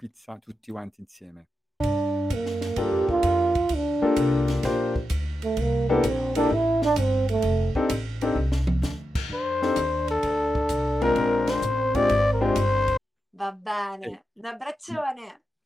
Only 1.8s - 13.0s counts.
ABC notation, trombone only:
X:1
M:4/4
L:1/8
Q:"Swing" 1/4=129
K:Fmix
V:1 name="Trombone"
D2 B,2 G F3 | D3 z4 A, | B, =B, C D =E D C A,- | A, z6 z |
D8 | C8 |]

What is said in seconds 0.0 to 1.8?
pizza tutti quanti insieme.